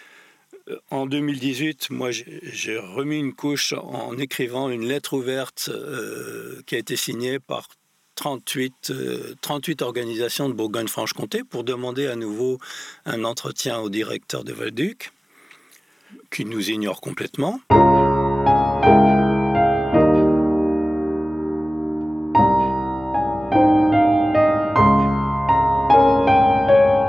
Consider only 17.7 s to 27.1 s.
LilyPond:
\new Staff \with { instrumentName = "Upright piano" } { \time 12/8 \key bes \dorian \tempo 4. = 51 << { bes''4 aes''8 g''4 f''8 ees''2~ ees''8 r8 | bes''4 aes''8 g''8 f''8 ees''8 c'''4 bes''8 aes''8 g''8 des''8 | } \\ { <des, aes des' f'>4. <des, aes fes' bes'>4. <ees, g ees' bes'>2. | c,4. <ees' c''>4. des,4. <des' bes'>4. | } >> }